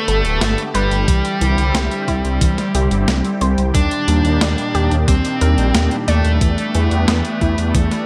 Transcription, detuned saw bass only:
0.08 0.22 G1 medium
0.25 0.39 D1 medium
0.41 0.55 G1 loud
0.75 0.89 G1 medium
0.91 1.05 G1 medium
1.08 1.22 C2 loud
1.41 1.55 C2 medium
1.58 1.72 C2 medium
1.75 1.89 C2 loud
2.08 2.22 C2 medium
2.24 2.39 C2 medium
2.41 2.55 C2 loud
2.75 2.89 C2 medium
2.91 3.06 G1 medium
3.08 3.22 C2 loud
3.41 3.55 C2 medium
3.58 3.72 C2 medium
3.75 3.89 D#2 loud
4.08 4.22 D#2 medium
4.25 4.39 D#2 medium
4.41 4.55 D#2 medium
4.75 4.89 D#2 medium
4.92 5.06 D#2 medium
5.08 5.22 D#2 loud
5.42 5.56 D#2 loud
5.58 5.72 A#1 medium
5.75 5.89 D#2 loud
6.08 6.22 D#2 medium
6.25 6.39 D#2 medium
6.41 6.55 E2 loud
6.75 6.89 E2 medium
6.91 7.06 E2 medium
7.08 7.22 E2 medium
7.41 7.55 E2 medium
7.58 7.72 E2 medium
7.75 7.89 E2 loud

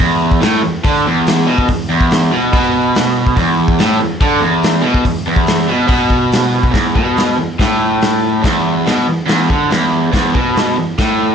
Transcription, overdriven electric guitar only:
0.00 0.41 E2 loud
0.41 0.62 A2 loud
0.62 0.79 E2 medium
0.84 1.05 D3 loud
1.06 1.47 E2 medium
1.46 1.67 B2 loud
1.68 1.85 E2 medium
1.89 2.31 E2 loud
2.31 2.51 B2 loud
2.53 3.36 B2 loud
3.37 3.78 E2 loud
3.80 3.99 A2 loud
4.00 4.16 E2 medium
4.21 4.41 D3 loud
4.40 4.82 E2 loud
4.81 5.03 B2 loud
5.05 5.22 E2 medium
5.27 5.68 E2 medium
5.68 5.86 B2 loud
5.87 6.72 B2 loud
6.71 6.93 E2 medium
6.95 7.37 B2 medium
7.37 7.54 E2 medium
7.59 8.43 A2 loud
8.43 8.85 E2 loud
8.86 9.07 B2 medium
9.08 9.25 E2 medium
9.27 9.48 E2 loud
9.50 9.70 D3 medium
9.70 10.11 E2 loud
10.12 10.33 E2 loud
10.34 10.76 B2 loud
10.78 10.94 E2 medium
10.99 11.35 A2 loud

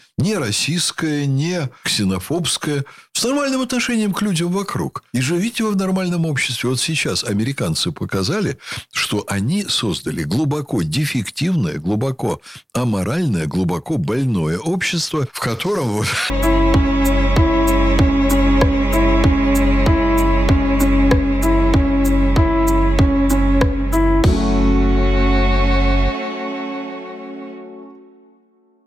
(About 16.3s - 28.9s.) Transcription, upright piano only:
16.43 16.67 E4 medium
16.74 17.22 C#4 medium
17.37 17.85 E4 medium
17.99 18.23 C#4 medium
18.31 18.79 C#4 medium
18.93 19.17 E4 medium
19.24 19.73 C#4 loud
19.87 20.35 E4 medium
20.49 20.73 C#4 medium
20.80 21.29 C#4 medium
21.43 21.67 E4 medium
21.74 22.22 C#4 medium
22.36 22.85 E4 medium
22.99 23.23 C#4 medium
23.30 23.79 C#4 medium
23.92 24.17 E4 medium
24.24 27.77 F#3 medium
24.24 27.81 A3 medium
24.32 27.85 C#4 medium
24.36 27.89 F#4 medium

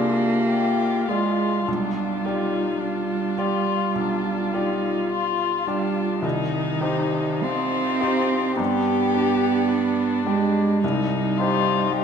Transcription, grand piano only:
0.00 1.69 C2 soft
0.00 1.05 F4 soft
0.00 1.06 G#4 soft
0.00 1.06 D5 soft
1.09 1.63 F4 soft
1.09 1.63 G#4 soft
1.09 1.64 D5 soft
1.68 2.23 B1 soft
2.25 3.34 F4 soft
2.25 3.34 G4 soft
2.25 3.35 D5 soft
3.37 3.91 F4 soft
3.37 3.92 G4 soft
3.37 3.92 D5 soft
3.95 4.52 B1 soft
4.53 5.64 F4 soft
4.53 5.64 G4 soft
4.53 5.65 D5 soft
5.67 6.19 F4 soft
5.67 6.20 G4 soft
5.67 6.20 D5 soft
6.22 6.80 C2 soft
6.81 7.97 D#4 soft
6.81 7.97 G4 soft
6.81 7.98 C5 soft
8.00 8.54 D#4 soft
8.00 8.54 G4 soft
8.00 8.54 C5 soft
8.57 9.12 G2 soft
9.14 10.23 D4 soft
9.14 10.23 G4 soft
9.14 10.23 D5 soft
10.26 10.79 D4 soft
10.26 10.78 G4 soft
10.26 10.79 D5 soft
10.84 11.37 C2 soft
11.39 12.03 D#4 soft
11.39 12.03 G4 soft
11.39 12.03 C5 soft

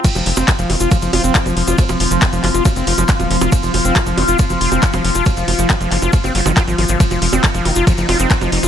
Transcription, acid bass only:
0.04 0.08 F3 loud
0.15 0.24 F3 medium
0.26 0.30 F3 medium
0.37 0.46 C4 medium
0.48 0.52 F3 loud
0.59 0.71 F3 loud
0.70 0.76 D#3 medium
0.81 0.90 F4 loud
0.91 0.97 F3 medium
1.02 1.11 F3 medium
1.13 1.22 F4 medium
1.24 1.33 C4 medium
1.35 1.39 F#3 medium
1.46 1.55 F3 loud
1.57 1.63 F3 medium
1.68 1.77 F4 loud
1.78 1.82 F3 loud
1.89 1.98 F3 medium
2.00 2.04 F3 medium
2.11 2.20 F3 loud
2.22 2.28 F3 loud
2.33 2.42 F3 loud
2.44 2.50 F3 medium
2.54 2.64 F4 loud
2.65 2.69 F3 loud
2.76 2.85 C4 medium
2.87 2.93 F3 medium
2.98 3.04 F3 medium
3.09 3.12 F#3 medium
3.20 3.29 F3 loud
3.31 3.37 F3 medium
3.41 3.51 F4 loud
3.52 3.56 F3 loud
3.63 3.72 F3 medium
3.74 3.78 F3 medium
3.85 3.94 C4 medium
3.96 3.99 F3 loud
4.07 4.19 F3 loud
4.17 4.24 D#3 medium
4.28 4.37 F4 loud
4.39 4.45 F3 medium
4.50 4.59 F3 medium
4.61 4.70 F4 medium
4.72 4.81 C4 medium
4.83 4.86 F#3 medium
4.94 5.03 F3 loud
5.05 5.11 F3 medium
5.15 5.24 F4 loud
5.26 5.30 F3 loud
5.37 5.46 F3 medium
5.48 5.52 F3 medium
5.59 5.68 F3 loud
5.70 5.76 F3 loud
5.81 5.90 F3 loud
5.91 5.98 F3 medium
6.02 6.11 F4 loud
6.13 6.17 F3 loud
6.24 6.33 C4 medium
6.35 6.41 F#3 medium
6.46 6.52 D#3 loud
6.57 6.63 F4 loud
6.68 6.77 F3 medium
6.78 6.84 F3 medium
6.89 6.98 F3 medium
7.00 7.04 F3 loud
7.11 7.20 F3 medium
7.22 7.26 F3 medium
7.33 7.42 C4 medium
7.44 7.47 F3 loud
7.55 7.67 F3 loud
7.65 7.71 D#3 medium
7.76 7.85 F4 loud
7.87 7.93 F3 medium
7.98 8.07 F3 medium
8.09 8.18 F4 medium
8.20 8.29 C4 medium
8.31 8.34 F#3 medium
8.41 8.51 F3 loud
8.52 8.58 F3 medium
8.63 8.68 F4 loud

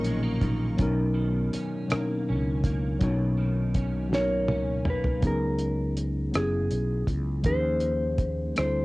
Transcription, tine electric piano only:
0.00 0.81 B2 medium
0.00 0.77 F#3 medium
0.00 0.54 A#3 medium
0.00 0.80 C#4 medium
0.00 0.80 D#4 medium
0.00 0.80 A#4 loud
0.77 1.65 F#3 medium
0.77 1.65 B3 medium
0.77 1.66 C#4 medium
0.77 1.67 D#4 medium
0.82 1.67 A#4 medium
1.88 2.76 B2 medium
1.88 2.75 F#3 medium
1.88 2.77 C#4 medium
1.88 1.96 D4 medium
1.92 2.78 A#4 medium
1.97 2.80 D#4 medium
2.99 3.87 B2 medium
2.99 3.87 F#3 medium
2.99 3.88 C#4 medium
2.99 3.89 D#4 medium
3.04 3.89 C#5 loud
4.09 4.98 B2 medium
4.09 4.97 F#3 medium
4.09 4.99 C#4 medium
4.09 4.99 D#4 medium
4.14 4.19 A#4 medium
4.21 5.03 A#4 medium
5.20 6.08 F#3 medium
5.20 6.09 B3 medium
5.20 6.10 C#4 medium
5.20 6.10 D#4 medium
5.25 6.11 G#4 medium
6.31 7.19 F#3 medium
6.31 7.20 B3 medium
6.31 7.21 C#4 medium
6.31 7.21 E4 medium
6.36 6.41 G4 soft
6.42 7.25 G#4 medium
7.43 8.31 F3 medium
7.43 8.31 A#3 medium
7.43 8.32 C#4 medium
7.43 8.33 D#4 medium
7.48 8.33 G#4 medium
8.55 8.84 G3 medium
8.55 8.84 C4 medium
8.55 8.84 D4 medium
8.55 8.84 E4 medium
8.59 8.64 G#4 soft
8.66 8.84 A4 medium

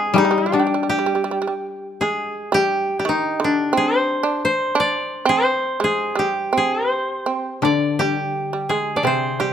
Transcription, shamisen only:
0.00 0.15 G#3 medium
0.16 0.23 G3 medium
0.25 0.30 G3 soft
0.31 0.37 G3 medium
0.38 0.45 G3 soft
0.46 0.51 G3 soft
0.52 0.58 G3 soft
0.60 0.65 G3 soft
0.67 0.73 G3 soft
0.74 0.82 G3 soft
0.83 0.88 G3 soft
0.90 0.97 G3 soft
0.99 1.05 G3 soft
1.06 1.13 G3 soft
1.15 1.22 G3 soft
1.24 1.30 G3 soft
1.31 1.38 G3 soft
1.42 1.46 G3 soft
1.47 1.54 G3 soft
2.02 2.50 G#3 soft
2.52 2.95 G3 medium
3.00 3.06 G3 soft
3.05 3.37 D#3 medium
3.40 3.71 D3 medium
3.73 4.21 C4 medium
4.23 4.72 D4 medium
4.75 5.23 D4 medium
5.25 5.76 C4 medium
5.80 6.14 G#3 medium
6.15 6.50 G3 medium
6.53 7.23 C4 medium
7.26 7.61 C4 medium
7.63 7.97 D4 medium
8.01 8.50 G3 medium
8.53 8.70 G3 soft
8.70 8.97 G#3 medium
8.97 9.04 D4 soft
9.05 9.37 C4 medium
9.40 9.53 G3 medium

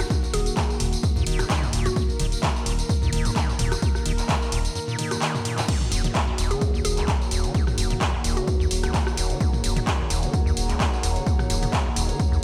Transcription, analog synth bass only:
0.34 0.50 D#1 loud
0.80 0.96 D#1 loud
1.16 1.23 D#2 medium
1.27 1.43 D#1 loud
1.73 1.89 D#1 medium
2.20 2.36 D#1 loud
2.66 2.82 D#1 loud
3.02 3.09 D#2 medium
3.13 3.29 D#1 loud
3.59 3.75 D#1 medium
4.05 4.22 D#1 loud
4.52 4.68 D#1 loud
5.92 6.08 D#1 loud
6.38 6.55 D#1 loud
6.74 6.81 D#2 medium
6.85 7.01 D#1 loud
7.31 7.48 D#1 medium
7.78 7.94 D#1 loud
8.24 8.41 D#1 medium
8.60 8.67 D#2 medium
8.71 8.87 D#1 loud
9.17 9.34 D#1 medium
9.64 9.80 D#1 loud
10.10 10.27 D#1 loud
10.46 10.53 D#2 medium
10.57 10.73 D#1 loud
11.03 11.20 D#1 medium
11.50 11.66 D#1 loud
11.96 12.13 D#1 loud
12.32 12.39 D#2 medium

